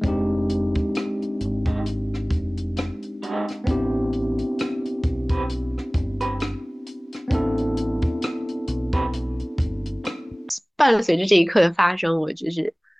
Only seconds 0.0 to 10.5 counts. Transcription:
0.01 fingered electric bass F1, tine electric piano G#3 C4 D4, kick, closed hi-hat
0.06 tine electric piano D#4 G4
0.49 closed hi-hat
0.75 kick, closed hi-hat
0.95 cross-stick, closed hi-hat
1.22 closed hi-hat
1.41 fingered electric bass G#1, closed hi-hat
1.66 clean electric guitar G#3 D#4 G4, kick, closed hi-hat
1.86 closed hi-hat
2.14 cross-stick
2.31 fingered electric bass F1, kick, closed hi-hat
2.57 closed hi-hat
2.77 muted clean electric guitar stroke, cross-stick, closed hi-hat
3.03 closed hi-hat
3.23 clean electric guitar G#3 D#4 G4, closed hi-hat
3.48 cross-stick, closed hi-hat
3.64 fingered electric bass A1, tine electric piano B3 C4 D4, kick, closed hi-hat
3.69 tine electric piano E4 G4
4.13 closed hi-hat
4.38 closed hi-hat
4.59 cross-stick, closed hi-hat
4.85 closed hi-hat
5.03 fingered electric bass B1, kick, closed hi-hat
5.29 clean electric guitar C4 G4 B4, kick, closed hi-hat
5.49 closed hi-hat
5.78 cross-stick
5.94 fingered electric bass G1, kick, closed hi-hat
6.21 clean electric guitar C4 G4 B4, closed hi-hat
6.40 cross-stick, closed hi-hat
6.86 closed hi-hat
7.12 cross-stick, closed hi-hat
7.28 fingered electric bass A1, tine electric piano B3 C4 D4, kick, closed hi-hat
7.33 tine electric piano E4 A4
7.58 closed hi-hat
7.77 closed hi-hat
8.02 kick, closed hi-hat
8.22 cross-stick, closed hi-hat
8.49 closed hi-hat
8.68 fingered electric bass B1, closed hi-hat
8.93 clean electric guitar C4 G4 B4, kick, closed hi-hat
9.13 closed hi-hat
9.40 closed hi-hat
9.58 fingered electric bass G1, kick, closed hi-hat
9.85 closed hi-hat
10.04 muted clean electric guitar stroke, cross-stick, closed hi-hat
10.31 muted fingered electric bass stroke

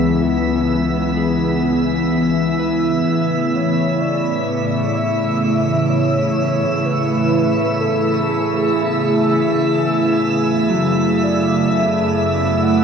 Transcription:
Already playing: cello section C#2, ambient pad C#3 E3 B3 E4, synth drone C#3 B3, clean electric guitar F#3 E4, soft synth lead G#4, synth texture E5 E6
0.22 soft synth lead B4, clean electric guitar E5
1.17 clean electric guitar G#4
2.60 clean electric guitar B4
3.07 cello section A2
3.55 soft synth lead C#5
4.01 soft synth lead D5
4.14 ambient pad A3
4.47 soft synth lead D5
4.98 soft synth lead E5
5.90 soft synth lead C#5
6.86 soft synth lead B4
7.81 soft synth lead A4
8.28 soft synth lead G#4
8.78 soft synth lead G#4
10.70 cello section F#2, clean electric guitar F#3
11.06 ambient pad F#3
11.23 soft synth lead D5
11.69 soft synth lead E5
11.99 ambient pad F#4
12.17 soft synth lead E5
12.63 soft synth lead F#5

